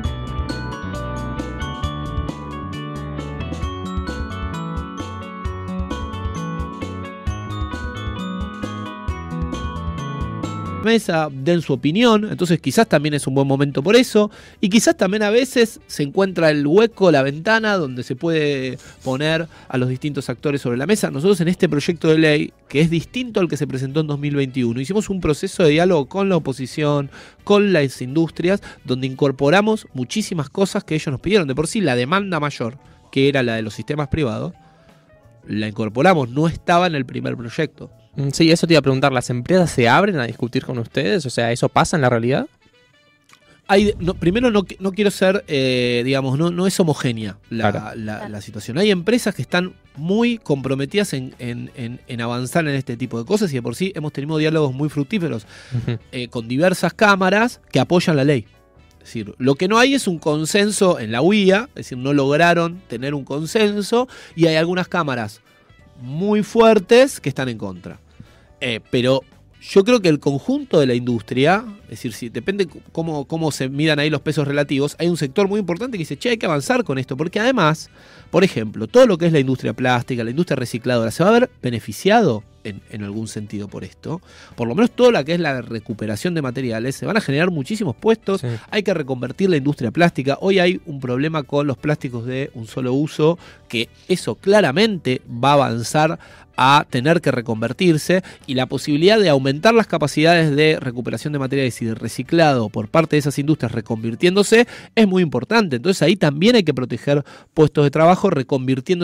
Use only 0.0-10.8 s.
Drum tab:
HH |x-x-x-x-x-x-x-x-|x-x-x-x-x-x-----|x-x-x-x-x-x-x-x-|x-x-x-x-x-x-x-x-|
SD |----o-------o--o|----o-------o--o|----o-------o---|----o------oo---|
T2 |----------------|--------------o-|----------------|----------------|
BD |o--o----------o-|o--o------------|o--o-o-o--o-----|o--o-o-o--o-----|

HH |x-x-x-x-x-x-x-x-|x-x-x-x-x-x-x-x-|
SD |----o------ooo--|----o-------o---|
T2 |----------------|----------------|
BD |o--o-o-o--o-----|o--o-o-o--o-----|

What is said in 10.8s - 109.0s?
mesa, den su opinión. Entonces quizás también es un buen momento por eso. Y quizás también a veces se encuentra el hueco, la ventana donde se puede poner a los distintos actores sobre la mesa. Nosotros en este proyecto de ley, que es distinto al que se presentó en 2021, hicimos un proceso de diálogo con la oposición, con las industrias, donde incorporamos muchísimas cosas que ellos nos pidieron. De por sí, la demanda mayor, que era la de los sistemas privados, la incorporamos, no estaba en el primer proyecto. Sí, eso te iba a preguntar, ¿las empresas se abren a discutir con ustedes? O sea, ¿eso pasa en la realidad? Hay, no, primero no, no, quiero ser, eh, digamos, no, no, es homogénea la, claro. la, la, situación. Hay empresas que están muy comprometidas en, en, en, en, avanzar en este tipo de cosas y de por sí hemos tenido diálogos muy fructíferos uh -huh. eh, con diversas cámaras que apoyan la ley. Es decir, lo que no hay es un consenso en la UIA, es decir, no lograron tener un consenso y hay algunas cámaras muy fuertes que están en contra. Eh, pero yo creo que el conjunto de la industria, es decir, si depende cómo, cómo se midan ahí los pesos relativos, hay un sector muy importante que dice, che, hay que avanzar con esto, porque además, por ejemplo, todo lo que es la industria plástica, la industria recicladora, se va a ver beneficiado en, en algún sentido por esto. Por lo menos toda la que es la recuperación de materiales, se van a generar muchísimos puestos, Sí. hay que reconvertir la industria plástica. Hoy hay un problema con los plásticos de un solo uso, que eso claramente va a avanzar a tener que reconvertirse y la posibilidad de aumentar las capacidades de recuperación de materiales y de reciclado por parte de esas industrias reconvirtiéndose es muy importante. Entonces ahí también hay que proteger puestos de trabajo reconvirtiendo